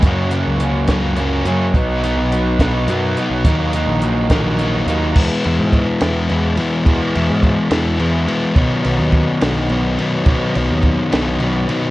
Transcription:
0.03 F#2 C#3 F#3 A#3 F#4, kick, closed hi-hat
0.07 C#4
0.31 A#3 C#4 F#4, closed hi-hat
0.35 F#3
0.47 C#2
0.60 F#3 A#3 C#4 F#4, closed hi-hat
0.88 C#2 F#3 A#3 C#4 F#4, kick, snare, closed hi-hat
0.92 F#2 C#3
1.17 C#3 F#3 A#3 C#4 F#4, closed hi-hat
1.45 F#2 A#3 C#4 F#4, closed hi-hat
1.50 F#3
1.73 B1 B2 F#3 B3 F#4 D#5 B5 D#6, kick, closed hi-hat
1.78 D#4
2.02 B3 D#4 F#4, closed hi-hat
2.06 F#3
2.16 B1
2.31 F#3 B3 D#4 F#4, closed hi-hat
2.59 B1 B2 F#3 B3 D#4 F#4, kick, snare, closed hi-hat
2.87 F#2 B2 F#3 F#4, closed hi-hat
2.91 B3 D#4
3.16 B3 D#4 F#4, closed hi-hat
3.20 F#3
3.30 B1
3.45 D#2 D#3 F#3 A#3 F#4 A#5, kick, closed hi-hat
3.49 D#4
3.73 D#3 A#3 D#4 F#4, closed hi-hat
3.78 F#3
3.87 A#1
4.01 D#3 A#3 D#4 F#4, closed hi-hat
4.29 A#1 F#3 A#3 D#4 F#4, kick, snare, closed hi-hat
4.34 D#3
4.59 D#3 F#3 A#3 D#4 F#4, closed hi-hat
4.87 D#2 D#3 A#3 D#4 F#4, closed hi-hat
4.91 F#3
5.16 E2 E3 G#3 B3 E4 F#4 B4 G#5 E6, kick, crash
5.44 E2 E3 G#3 B3 E4, ride
5.59 G#2
5.73 kick, ride
6.01 E2 E3 G#3 B3 E4, snare, ride
6.29 E2 E3 G#3 B3 E4, ride
6.57 E3 G#3 B3 E4, ride
6.85 E2 E3 G#3 B3 E4, kick, ride
7.15 E2 E3 G#3 B3 E4, ride
7.30 G#2
7.43 kick, ride
7.71 E2 E3 G#3 B3 E4, snare, ride
7.99 E2 E3 G#3 B3 E4, ride
8.27 E3 G#3 B3 E4, ride
8.54 B1 B2 D#3 F#3 B3 D#4 C#5 B5 D#6, kick, ride
8.84 B1 B2 D#3 F#3 B3 D#4, ride
8.99 D#2
9.12 kick, ride
9.41 B1 B2 D#3 F#3 B3 D#4, snare, ride
9.70 B1 B2 D#3 F#3 B3 D#4, ride
9.99 B2 D#3 F#3 B3 D#4, ride
10.26 B1 B2 D#3 F#3 B3 D#4, kick, ride
10.55 B1 B2 D#3 F#3 B3 D#4, ride
10.71 D#2
10.83 kick, ride
11.12 B1 B2 D#3 F#3 B3 D#4, snare, ride
11.40 B1 B2 D#3 F#3 B3 D#4, ride
11.68 B2 D#3 F#3 B3 D#4, ride

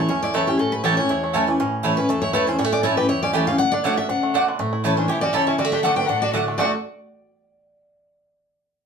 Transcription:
Already playing: E4
0.00 A3
0.08 E2 C#4 C#5
0.22 E4 D5
0.34 E3 A3 C#4 E4 B4 C#5 A5
0.47 C#4 E4 G4
0.59 A2 C#4 A4
0.72 B4
0.84 E3 A3 C#4 E4 G4 C#5 A5
0.97 C#4 E4 C#5
1.09 E2 E4
1.24 A3
1.33 E3 A3 C#4 E4 C#5 A5
1.47 E3 C#4 E4
1.60 A2 C#4
1.83 E3 A3 C#4 E4 C#5 A5
1.97 C#4 E4 B4
2.09 E2 A3 A4
2.22 E4 C#5
2.33 E3 A3 C#4 E4 B4 C#5 A5
2.47 C#4 E4 C5
2.58 A2 G3 C#5
2.64 A3
2.72 C#4 D5
2.83 E3 A3 C#4 E4 C#5 A5
2.97 C#4 E4 G4 B4
3.09 E2 E4 C#5
3.23 C#4 D5
3.33 E3 A3 C#4 E4 G4 C#5 E5 A5
3.47 C#4 E4 F5
3.58 D3 D4 F#5
3.72 D4 D5
3.84 D3 A3 D4 F#4 C#5 D5 F#5
3.97 D4 F#4 E5
4.09 C#3 D4 F#5
4.23 A3
4.34 B2 A3 D4 F#4 D5 F#5
4.48 D3
4.59 A2 A3
4.73 E4
4.84 E3 A3 C#4 E4 C#5 A5
4.97 C#4 D4 C5
5.08 B2 E4 G4 C#5
5.21 C#4 F#4 D5
5.33 C#3 A3 E4 A4 C#5 E5 A5
5.47 C#4 E4 C#5
5.58 D3 G3 F#4 D5
5.65 A3
5.72 D4 G4 E5
5.83 D3 A3 D4 F#4 A4 D5 F#5
5.96 D4 B4 G5
6.08 A2 D4 A4 F#5
6.22 D4 F#4 D5
6.33 D3 A3 D4 F#4 D5 F#5
6.48 A3
6.58 D3 A3 D4 F#4 D5 F#5
6.63 F#4 A4

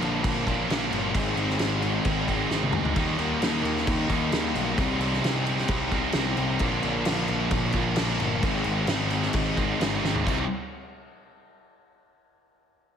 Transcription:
Already playing: A#2 D3 F3 A#3 D4
0.01 A#1 A#2 F3 A#3, crash
0.22 A#1 A#2 F3 A#3, kick, crash
0.45 A#1 A#2 D3 F3 A#3 D4, kick, crash
0.49 A#2
0.69 A#1 A#2 D3 F3 A#3 D4, snare, crash
0.91 G1 A#2 F3 A#3, crash
1.13 G#1 G#2 D#3 G#3 C4 D#4, kick, crash
1.35 G#1 G#2 D#3 G#3, crash
1.50 snare
1.58 G#1 G#2 D#3 G#3, snare, crash
1.82 G#2 D#3 G#3, crash
2.05 G#1 G#2 D#3 G#3, kick, crash
2.28 G#2 D#3 G#3 C4 D#4, kick, crash
2.49 G#1 G#2 D#3 G#3 C4 D#4, snare
2.62 high tom
2.72 D2 G#2 D#3 G#3, mid tom
2.85 floor tom
2.96 D#2 D#3 G3 A#3 D#4, kick, crash
3.18 D#2 D#3 A#3 D#4, crash
3.41 D#2 D#3 A#3 D#4, snare, crash
3.62 D#2 D#3 A#3 D#4, crash
3.77 snare
3.86 D#2 D#3 A#3 D#4, kick, crash
4.09 D#2 D#3 G3 A#3 D#4, kick, crash
4.30 D#2 D#3 G3 A#3 D#4, snare, crash
4.54 B1 D#3 A#3 D#4, crash
4.77 C2 C3 G3 C4 D#4, kick, crash
4.99 C2 C3 G3 C4, crash
5.13 snare
5.21 C2 C3 G3 C4, crash
5.25 snare
5.44 C3 G3 C4, crash
5.58 snare
5.68 C2 C3 G3 C4, kick, crash
5.92 C3 G3 C4 D#4, kick, crash
6.12 C2 C3 G3 D#4, snare, crash
6.17 C4
6.36 C2 C3 G3 C4, crash
6.59 A#1 A#2 D3 F3 A#3 D4, kick, crash
6.83 A#1 A#2 F3 A#3, crash
7.05 A#1 A#2 F3 A#3, snare, crash
7.28 A#1 A#2 F3 A#3, crash
7.51 A#1 A#2 F3 A#3, kick, crash
7.73 A#1 A#2 D3 F3 A#3 D4, kick, crash
7.96 A#1 A#2 D3 F3 D4, snare, crash
8.00 A#3
8.20 G1 A#2 F3 A#3, crash
8.43 G#1 G#2 D#3 G#3 C4 D#4, kick, crash
8.64 G#1 G#2 D#3 G#3, crash
8.87 G#1 G#2 D#3 G#3, snare, crash
9.11 G#2 D#3 G#3, crash
9.22 snare
9.33 G#1 G#2 D#3 G#3, kick, crash
9.56 G#2 D#3 G#3 C4 D#4, kick, crash
9.79 G#1 G#2 D#3 G#3 C4 D#4, snare, crash
10.02 G#1 G#2 D#3 G#3, snare
10.15 floor tom
10.25 C2 C3 G3 C4 D#4 G4, kick, crash

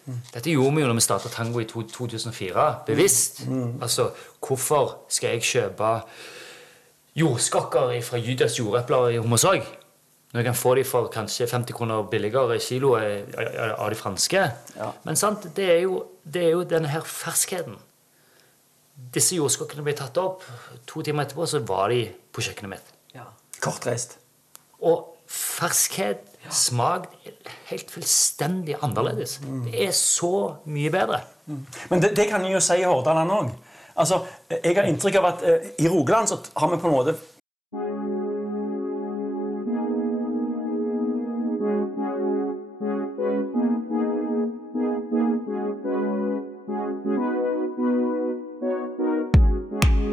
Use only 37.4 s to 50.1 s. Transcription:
37.72 G#3 C#4 F#4 G#4
39.66 A#3 B3 D#4 G#4
41.59 G#3 C#4 F#4 G#4
41.97 G#3 C#4 F#4 G#4
42.80 G#3 C#4 F#4 G#4
43.17 G#3 C#4 F#4 B4
43.53 A#3 B3 D#4 G#4
43.90 A#3 B3 D#4 G#4
44.74 A#3 B3 D#4 G#4
45.11 A#3 B3 D#4 G#4
45.46 G#3 C#4 F#4 G#4
45.84 G#3 C#4 F#4 B4
46.67 G#3 C#4 F#4 G#4
47.04 G#3 C#4 F#4 G#4
47.16 B3 D#4 F#4 B4
47.77 B3 D#4 F#4 B4
48.61 B3 D#4 F#4 C#5
48.98 B3 D#4 F#4 A#4
49.34 G#3 C#4 F#4 G#4, kick
49.71 G#3 C#4 F#4 G#4
49.82 finger snap, kick

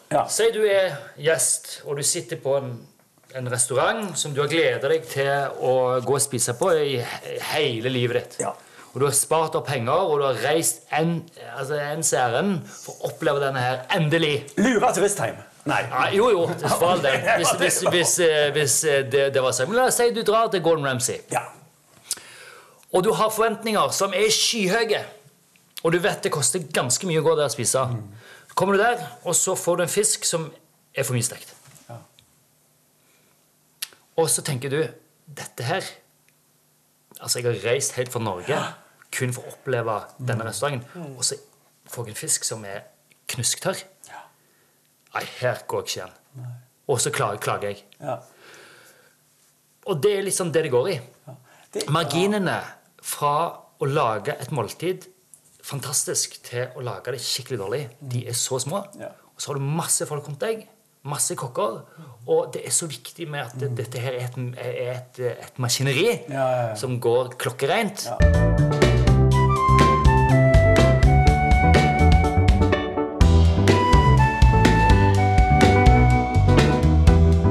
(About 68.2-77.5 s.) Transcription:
Already playing: A3 D4 F#4 A4 D5
68.22 kick
68.34 A1 D4 F#4 B4, closed hi-hat
68.58 D3, closed hi-hat
68.71 D4 F#4 A4, snare
68.82 B1 F#4 A4 D5, finger snap, snare, closed hi-hat
68.95 snare
69.06 C2 G3 C4 E4 G4, kick, closed hi-hat
69.31 B5, closed hi-hat
69.49 D6
69.56 C6, closed hi-hat
69.68 C2 C4 E4 G4, closed hi-hat
69.79 D2 E4 G4 C5, finger snap, snare, closed hi-hat
70.04 C2 C4 E4 G4 A5, kick, closed hi-hat
70.17 closed hi-hat
70.29 C3 C4 E4 F#4 E5, closed hi-hat
70.54 G1, kick, snare, closed hi-hat
70.65 C4 E4 A4
70.76 C2 E4 G4 C5, finger snap, snare, closed hi-hat
71.02 C#2 C4 E4 G4 F#5, kick, closed hi-hat
71.25 D2 F#3 A3 D4 F#4 A4, kick, closed hi-hat
71.51 kick, closed hi-hat
71.63 E2 D4 F#4 B4
71.74 D2 F#4 A4 D5, finger snap, snare, closed hi-hat
71.99 E2 D4 F#4 A4, closed hi-hat
72.12 kick, closed hi-hat
72.23 D4 F#4 A4, closed hi-hat
72.37 F#2
72.48 G2, kick, closed hi-hat
72.60 F#2 D4 F#4 A4, snare
72.72 F#4 A4 D5
72.97 D4 F#4 A4
73.20 E2 G3 B3 E4 G4 B4, kick, crash
73.45 ride
73.57 G2 B3 E4 G4 B4
73.68 E4 G4 B4 B5, finger snap, snare, ride
73.81 B3 E4 G4 B4
73.93 D2 F#3 A3 D4 F#4 G4, kick, ride
74.00 A4
74.05 C2
74.17 A5, ride
74.42 B1 A5, kick, ride
74.53 A1 A3 D4 F#4 A4
74.65 A1 D4 F#4 A4, finger snap, snare, ride
74.78 A3 D4 F#4 B4, snare
74.89 G2 G3 B3 D4 G4 B4, kick, crash
75.14 F#5, ride
75.38 kick, ride
75.50 D2 B3 D4 G4 D5
75.61 G2 D4 G4 B4, finger snap, snare, ride
75.75 B3 D4 G4 B4
75.86 B1 A3 B3 D#4 F#4 A4, kick, ride
76.10 ride
76.34 G1, ride
76.47 F#1 B3 D#4 F#4 B4, snare
76.57 D2 D#4 A4 B4, finger snap, snare, ride
76.70 B3 D#4 F#4 B4, snare
76.83 D#2, ride
77.06 E2 G3 B3 E4 G4 B4, kick, ride
77.32 ride
77.44 G2 B3 E4 G4 B4

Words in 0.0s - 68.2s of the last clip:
Ja. Si du er gjest, og du sitter på en, en restaurant som du har gleda deg til å gå og spise på i hele livet ditt. Ja. Og du har spart opp penger, og du har reist en, altså en ærend for å oppleve denne her endelig. Lura turistheim. Nei. Ja, jo, jo, det all del. Hvis, hvis, hvis, hvis eh, det, det var sånn. La oss si du drar til Gordon Ramsay. Ja. Og du har forventninger som er skyhøye. Og du vet det koster ganske mye å gå der og spise. Så kommer du der, og så får du en fisk som er for mye stekt. Og så tenker du dette her Altså, jeg har reist helt fra Norge kun for å oppleve denne restauranten, og så får jeg en fisk som er knusktørr. Nei, her går jeg ikke igjen. Og så klager, klager jeg. Ja. Og det er liksom det det går i. Marginene fra å lage et måltid fantastisk til å lage det skikkelig dårlig, de er så små. Og så har du masse folk rundt deg, masse kokker, og det er så viktig med at det, dette her er et, er et, et maskineri Ja, ja, ja. som går klokkereint.